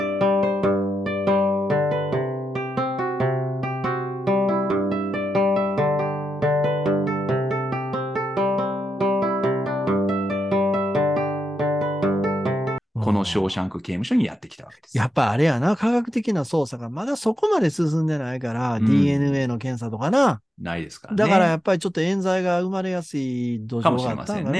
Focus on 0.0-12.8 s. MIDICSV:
0, 0, Header, 1, 2, 480
1, 0, Start_track
1, 0, Key_signature, 1, "major"
1, 0, Tempo, 429799
1, 2369, Time_signature, 12, 3, 24, 8
1, 14275, End_track
2, 0, Start_track
2, 0, Title_t, "Kora"
2, 0, Program_c, 0, 46
2, 0, Note_on_c, 0, 43, 79
2, 0, Note_on_c, 0, 60, 75
2, 0, Note_on_c, 0, 64, 64
2, 0, Note_on_c, 0, 74, 68
2, 0, Note_on_c, 0, 76, 67
2, 232, Note_on_c, 0, 55, 79
2, 479, Note_on_c, 0, 72, 68
2, 560, Note_off_c, 0, 60, 0
2, 693, Note_off_c, 0, 43, 0
2, 707, Note_on_c, 0, 43, 84
2, 908, Note_off_c, 0, 76, 0
2, 1017, Note_off_c, 0, 64, 0
2, 1180, Note_off_c, 0, 74, 0
2, 1184, Note_on_c, 0, 74, 65
2, 1405, Note_off_c, 0, 55, 0
2, 1417, Note_off_c, 0, 72, 0
2, 1418, Note_on_c, 0, 55, 82
2, 1422, Note_on_c, 0, 72, 65
2, 1898, Note_on_c, 0, 50, 73
2, 1945, Note_off_c, 0, 55, 0
2, 2136, Note_on_c, 0, 71, 59
2, 2203, Note_off_c, 0, 72, 0
2, 2372, Note_on_c, 0, 48, 75
2, 2422, Note_off_c, 0, 74, 0
2, 2424, Note_off_c, 0, 43, 0
2, 2424, Note_off_c, 0, 50, 0
2, 2851, Note_on_c, 0, 67, 70
2, 3096, Note_on_c, 0, 60, 76
2, 3163, Note_off_c, 0, 71, 0
2, 3334, Note_on_c, 0, 66, 63
2, 3560, Note_off_c, 0, 48, 0
2, 3574, Note_on_c, 0, 48, 76
2, 4050, Note_off_c, 0, 67, 0
2, 4055, Note_on_c, 0, 67, 67
2, 4122, Note_off_c, 0, 66, 0
2, 4283, Note_off_c, 0, 60, 0
2, 4287, Note_on_c, 0, 60, 72
2, 4288, Note_on_c, 0, 66, 66
2, 4768, Note_on_c, 0, 55, 78
2, 5009, Note_on_c, 0, 64, 61
2, 5248, Note_on_c, 0, 43, 72
2, 5305, Note_off_c, 0, 48, 0
2, 5305, Note_off_c, 0, 55, 0
2, 5316, Note_off_c, 0, 66, 0
2, 5488, Note_on_c, 0, 76, 61
2, 5632, Note_off_c, 0, 67, 0
2, 5736, Note_on_c, 0, 74, 61
2, 5974, Note_on_c, 0, 55, 75
2, 6207, Note_off_c, 0, 76, 0
2, 6211, Note_on_c, 0, 76, 57
2, 6297, Note_off_c, 0, 60, 0
2, 6451, Note_on_c, 0, 50, 73
2, 6506, Note_off_c, 0, 55, 0
2, 6691, Note_on_c, 0, 67, 63
2, 6759, Note_off_c, 0, 64, 0
2, 6974, Note_off_c, 0, 74, 0
2, 7158, Note_off_c, 0, 50, 0
2, 7171, Note_on_c, 0, 50, 77
2, 7366, Note_off_c, 0, 76, 0
2, 7416, Note_on_c, 0, 71, 62
2, 7644, Note_off_c, 0, 43, 0
2, 7657, Note_on_c, 0, 43, 74
2, 7895, Note_on_c, 0, 69, 59
2, 8138, Note_on_c, 0, 48, 73
2, 8188, Note_off_c, 0, 43, 0
2, 8188, Note_off_c, 0, 50, 0
2, 8205, Note_off_c, 0, 71, 0
2, 8268, Note_off_c, 0, 67, 0
2, 8378, Note_off_c, 0, 69, 0
2, 8383, Note_on_c, 0, 69, 64
2, 8624, Note_on_c, 0, 67, 62
2, 8859, Note_on_c, 0, 60, 73
2, 9102, Note_off_c, 0, 69, 0
2, 9106, Note_on_c, 0, 69, 62
2, 9344, Note_on_c, 0, 55, 79
2, 9581, Note_off_c, 0, 60, 0
2, 9585, Note_on_c, 0, 60, 62
2, 10043, Note_off_c, 0, 55, 0
2, 10056, Note_on_c, 0, 55, 76
2, 10201, Note_off_c, 0, 67, 0
2, 10298, Note_on_c, 0, 64, 65
2, 10523, Note_off_c, 0, 48, 0
2, 10536, Note_on_c, 0, 48, 78
2, 10578, Note_off_c, 0, 69, 0
2, 10789, Note_on_c, 0, 62, 61
2, 11025, Note_on_c, 0, 43, 72
2, 11070, Note_off_c, 0, 48, 0
2, 11070, Note_off_c, 0, 55, 0
2, 11266, Note_on_c, 0, 76, 66
2, 11500, Note_on_c, 0, 74, 63
2, 11595, Note_off_c, 0, 60, 0
2, 11742, Note_on_c, 0, 55, 78
2, 11985, Note_off_c, 0, 76, 0
2, 11990, Note_on_c, 0, 76, 62
2, 12048, Note_off_c, 0, 64, 0
2, 12226, Note_on_c, 0, 50, 79
2, 12270, Note_off_c, 0, 55, 0
2, 12468, Note_on_c, 0, 67, 65
2, 12664, Note_off_c, 0, 62, 0
2, 12737, Note_off_c, 0, 74, 0
2, 12934, Note_off_c, 0, 50, 0
2, 12948, Note_on_c, 0, 50, 71
2, 13144, Note_off_c, 0, 76, 0
2, 13191, Note_on_c, 0, 71, 63
2, 13415, Note_off_c, 0, 43, 0
2, 13429, Note_on_c, 0, 43, 74
2, 13667, Note_on_c, 0, 69, 64
2, 13909, Note_on_c, 0, 48, 75
2, 13949, Note_off_c, 0, 43, 0
2, 13949, Note_off_c, 0, 50, 0
2, 13976, Note_off_c, 0, 71, 0
2, 14045, Note_off_c, 0, 67, 0
2, 14145, Note_off_c, 0, 69, 0
2, 14150, Note_on_c, 0, 69, 61
2, 14275, Note_off_c, 0, 48, 0
2, 14275, Note_off_c, 0, 69, 0
2, 14275, End_track
0, 0, End_of_file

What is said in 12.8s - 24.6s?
このショーうんシャンク刑務所にやってきたわけです。やっぱあれやな、科学的な捜査がまだそこまで進んでないから、うん DNA の検査とかな。ないですからね。だからやっぱりちょっと冤罪が生まれやすい土かも壌しれませんがあったんかな。